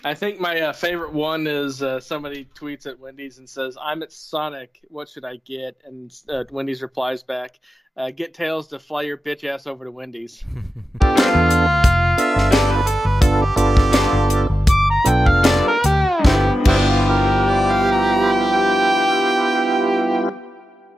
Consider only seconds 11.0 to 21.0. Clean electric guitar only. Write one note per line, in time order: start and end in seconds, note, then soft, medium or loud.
11.16 11.37 G3 medium
11.16 11.38 B3 medium
11.16 11.38 F4 medium
11.16 11.38 A4 medium
12.51 12.73 G3 medium
12.51 12.74 B3 medium
12.51 12.74 F4 medium
12.51 12.74 A4 loud
13.92 14.16 G3 medium
13.92 14.17 B3 loud
13.92 14.17 F4 medium
13.92 14.17 A4 medium
15.43 15.69 G3 medium
15.43 15.69 B3 medium
15.43 15.70 F4 medium
15.43 15.70 A4 medium
16.19 16.60 G2 medium
16.26 16.63 F3 medium
16.32 16.71 B3 medium
16.60 20.28 G2 medium
16.68 20.35 F3 medium
16.73 20.40 B3 medium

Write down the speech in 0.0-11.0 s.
I think my uh, favorite one is uh, somebody tweets at Wendy's and says, "I'm at Sonic. What should I get?" And uh, Wendy's replies back, uh, "Get Tails to fly your bitch ass over to Wendy's."